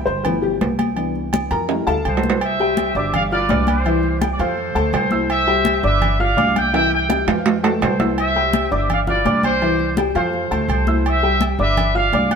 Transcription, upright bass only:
0.07 G1
0.61 C2
1.51 F2
1.87 D2
2.05 C2
2.95 G1
3.49 C2
4.39 F2
4.75 D2
4.93 C2
5.83 G1
6.37 C2
7.27 F2
7.82 C2
8.72 G1
9.25 C2
10.15 F2
10.51 D2
10.68 C2
11.59 G1
12.13 C2

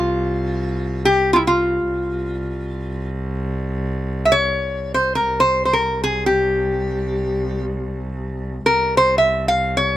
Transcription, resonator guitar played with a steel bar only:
Already playing: F4
1.05 G4
1.33 E4 F4
1.47 F4
4.25 E5
4.32 C#5
4.94 C5
5.15 A#4
5.40 C5
5.65 C5
5.73 A#4
6.04 G#4
6.26 G4
8.66 A#4
8.97 C5
9.18 E5
9.48 F5
9.77 C#5

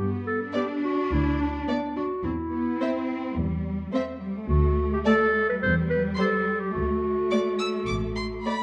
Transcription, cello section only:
0.00 B3
0.55 D4
1.69 B3
1.97 D4
2.25 C4
2.53 B3
2.81 C4
3.37 G3
3.93 A3
4.21 G3
4.49 A3
5.61 G3
6.75 A3

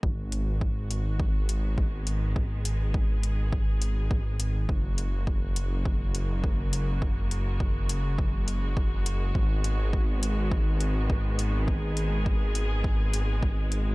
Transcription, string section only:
0.03 D#3 G#3 B3 F#4
2.36 G#4
4.68 C#3 G#3 A#3 F#4
9.35 D#3 B3
11.68 G#4

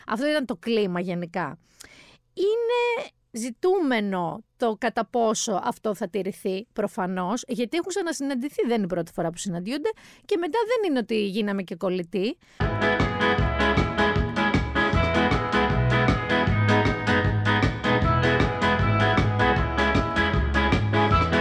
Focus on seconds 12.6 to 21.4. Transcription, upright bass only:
12.61 G#1
13.00 F#1
13.39 C#2
13.77 D#2
13.99 E2
14.16 D#2
14.55 C#2
14.76 D#2
14.93 E2
15.31 D#2
15.53 C#2
15.70 B1
16.09 E2
16.47 G#1
16.86 A1
17.08 F#1
17.25 G#1
17.64 C#2
17.85 D#1
18.02 E1
18.40 F#1
18.62 E1
18.79 G#1
19.18 G#1
19.40 C2
19.57 C#2
19.95 D#2
20.17 E2
20.34 C#2
20.72 G#1
21.11 E2

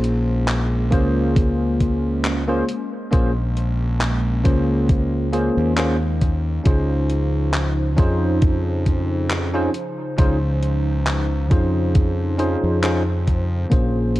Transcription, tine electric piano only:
Already playing: A#3 C#4 F4 G#4 C5
0.90 A#3 C#4 F4 G#4 C5
2.48 A#3 C#4 F4 G#4 C5
3.12 A#3 C#4 F4 G#4 C5
4.44 A#3 C#4 F4 G#4 C5
5.32 A#3 C#4 F4 G#4 C5
5.77 A#3 C#4 F4 G#4 C5
6.64 C#4 D#4 F4 G#4 C5
7.96 C#4 D#4 F4 G#4 C5
9.54 C#4 D#4 F4 G#4 C5
10.18 C#4 D#4 F4 G#4 C5
11.50 C#4 D#4 F4 G#4 C5
12.38 C#4 D#4 F4 G#4 C5
12.82 C#4 D#4 F4 G#4 C5
13.70 A#3 C#4 F4 G#4 C5

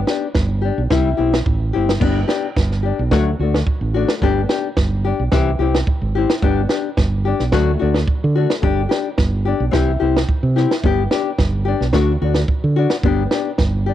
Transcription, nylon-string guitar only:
0.07 D4 G4
0.62 D4 G4
0.90 G3 C4 E4 G4
1.17 C4 E4 G4
1.73 C4 E4 G4
2.00 B3 D4 G4
2.28 D4 G4
2.83 D4 G4
3.11 F#3 A3 D4 F#4
3.40 A3 D4 F#4
3.94 A3 D4 F#4
4.22 B3 D4 G4
4.49 D4 G4
5.04 D4 G4
5.31 E3 C4 E4 G4
5.59 C4 E4 G4
6.15 C4 E4 G4
6.42 B3 D4 G4
6.69 D4 G4
7.25 D4 G4
7.52 F#3 A3 D4 F#4
7.79 A3 D4 F#4
8.36 A3 D4 F#4
8.62 D4 G4, muted nylon-string guitar stroke
8.89 D4 G4
9.45 D4 G4
9.71 E3 C4 E4 G4
10.00 C4 E4 G4
10.56 C4 E4 G4
10.84 B3 G4, muted nylon-string guitar stroke
11.11 D4 G4
11.65 D4 G4
11.93 A3 D4 F#4
12.22 D4 F#4
12.76 D4 F#4
13.04 B3 D4 G4
13.31 D4 G4
13.86 D4 G4

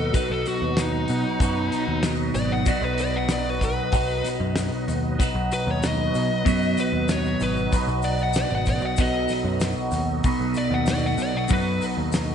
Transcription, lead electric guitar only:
Already playing: A4
0.15 B4
0.31 A4
0.48 F#4
0.80 D#4
2.35 D5
2.52 F#5
2.68 D5
2.85 B4
3.01 D5
3.16 F#5
3.32 D5
3.50 B4
3.64 B4
5.53 B4
5.71 C#5
5.88 D#5
6.80 B4
7.12 C#5
7.42 B4
8.05 D5
8.23 F#5
8.38 D5
8.55 F#5
8.69 D5
8.85 F#5
9.00 D#5
10.58 D5
10.74 F#5
10.90 D5
11.06 F#5
11.22 D5
11.37 F#5
11.53 B4

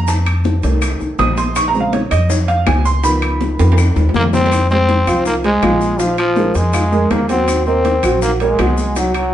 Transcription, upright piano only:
0.08 A5
0.63 D#3 A3 C#4
1.19 D#6
1.38 C6
1.56 C#6
1.68 A#5
1.74 C#3 G#3 C4
1.80 F5
1.93 C#5
2.11 D#5
2.29 C#5
2.48 F5
2.67 G#5
2.85 C6
3.03 D#3 F3 B3 B5
3.59 D#3 F3 B3
4.71 G#3 G#4 C5
5.07 F3 F4 F5
5.44 G#3 G#4 C5
5.63 F3 F4 F5
5.99 F3 F4 F5
6.36 G#3 G#4 A#4
6.73 F3 F4 F5
6.92 G#3 G#4 A#4
7.29 F#3 F#4 F#5
7.66 A#3 A#4 D#5
8.04 F#3 F#4 F#5
8.41 A#3 A#4 C#5
8.59 F#3 F#4 F#5
8.96 F#3 F#4 F#5

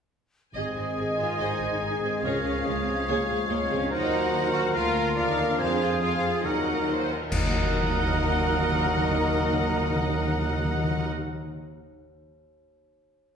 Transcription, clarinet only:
0.56 D#5
1.41 C5
1.83 G#4
2.24 A#4
2.64 G#4
3.50 C#5
3.91 C5
4.75 A#4
5.16 D5
5.58 C5
6.02 G#4
6.43 F#4
7.30 D#5

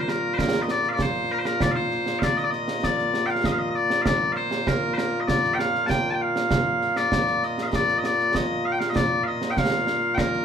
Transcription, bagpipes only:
Already playing: A#2 A#3 F4
0.00 C5
0.09 A#4
0.34 C5
0.38 A#4
0.62 D#5
0.71 D5
0.89 F5
0.93 D5
1.02 C5
1.32 A#4
1.39 C5
1.46 A#4
1.62 D5
1.71 F5
1.76 C5
2.19 F5
2.24 D5
2.37 D#5
2.44 D5
2.50 D#5
2.84 D5
3.26 F5 G5
3.46 D#5
3.52 F5
3.58 D#5
3.69 D#5
3.75 D5
4.02 F5
4.06 D5
4.32 F5
4.36 C5
4.68 A#4
4.94 A#4 C5
5.20 D#5
5.27 D5
5.54 G5
5.58 F5
5.86 G5 A5
6.10 G5 A5
6.21 F5
6.97 D5
7.44 D#5
7.63 F5
7.67 D#5
7.75 D5
7.98 D#5
8.06 D5
8.35 D#5
8.65 F5
8.72 G5
8.79 F5
8.90 D#5
8.96 D5
9.24 D#5 F5
9.51 G5
9.57 F5
10.14 A#4 G5

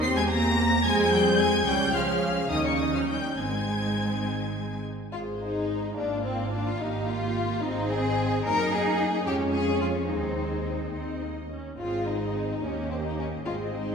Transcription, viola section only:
0.03 C4 G4
0.85 C4 G#4
1.66 C#4 G#4
2.51 C#4 D#4
3.38 C4 D#4
5.13 G#3 G#4
5.97 A#3 F4
6.80 A#3 G4
7.63 C4 G#4
8.45 A#3 D#4
9.26 G#3 F4
10.08 G#3 G#4
10.94 C4
11.23 A#3
11.51 C#4
11.79 C4 G#4
12.64 A#3 G4
13.46 C4 G#4

